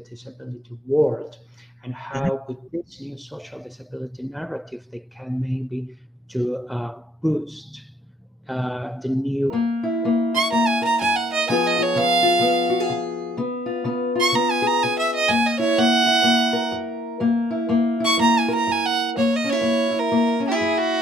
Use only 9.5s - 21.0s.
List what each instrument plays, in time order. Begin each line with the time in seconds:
9.52 steel-string acoustic guitar F#2 A#3
9.83 steel-string acoustic guitar E4
10.04 steel-string acoustic guitar F#2 A#3
10.35 steel-string acoustic guitar E4, fiddle C#6
10.52 steel-string acoustic guitar F#2 A#3, fiddle A#5
10.67 fiddle G#5
10.82 steel-string acoustic guitar A#4, fiddle A#5
11.01 steel-string acoustic guitar F#2, fiddle G#5
11.16 fiddle F#5
11.33 fiddle D#5
11.49 steel-string acoustic guitar C#3 F3 B3 F4 G#4, fiddle G#5
11.67 fiddle D#5
11.78 steel-string acoustic guitar F4
11.82 fiddle C#5
11.95 steel-string acoustic guitar C#3 B3, fiddle F5
12.23 steel-string acoustic guitar F4
12.39 steel-string acoustic guitar C#3 B3
12.70 steel-string acoustic guitar F#4
12.80 steel-string acoustic guitar G#4
12.90 steel-string acoustic guitar C#3
13.37 steel-string acoustic guitar C#3 B3
13.66 steel-string acoustic guitar F4
13.84 steel-string acoustic guitar C#3 B3
14.15 steel-string acoustic guitar F4
14.21 fiddle C#6
14.32 steel-string acoustic guitar C#3 B3, fiddle A#5
14.51 fiddle G#5
14.62 steel-string acoustic guitar G#4
14.67 fiddle A#5
14.83 steel-string acoustic guitar C#3, fiddle G#5
14.99 fiddle E5
15.15 fiddle D#5
15.28 steel-string acoustic guitar F#2 A#3, fiddle G#5
15.46 fiddle D#5
15.59 steel-string acoustic guitar E4, fiddle C#5
15.78 steel-string acoustic guitar F#2 A#3, fiddle F#5
16.06 steel-string acoustic guitar E4
16.23 steel-string acoustic guitar F#2 A#3
16.53 steel-string acoustic guitar A#4
16.72 steel-string acoustic guitar F#2
17.20 steel-string acoustic guitar F#2 A#3
17.51 steel-string acoustic guitar E4
17.69 steel-string acoustic guitar F#2 A#3
18.00 steel-string acoustic guitar E4
18.05 fiddle C#6
18.18 steel-string acoustic guitar F#2 A#3, fiddle A#5
18.39 fiddle G#5
18.48 steel-string acoustic guitar A#4
18.55 fiddle A#5
18.67 steel-string acoustic guitar F#2
18.72 fiddle G#5
18.86 fiddle F#5
19.17 steel-string acoustic guitar F#2 A#3, fiddle C#5
19.36 fiddle D#5
19.44 steel-string acoustic guitar C#4
19.50 steel-string acoustic guitar E4, fiddle C#5
19.61 steel-string acoustic guitar F#2 A#3
19.91 steel-string acoustic guitar E4
19.99 fiddle A#4
20.11 steel-string acoustic guitar F#2 A#3
20.40 steel-string acoustic guitar C#4
20.48 steel-string acoustic guitar E4, fiddle G#4
20.61 steel-string acoustic guitar F#2
20.78 fiddle F#4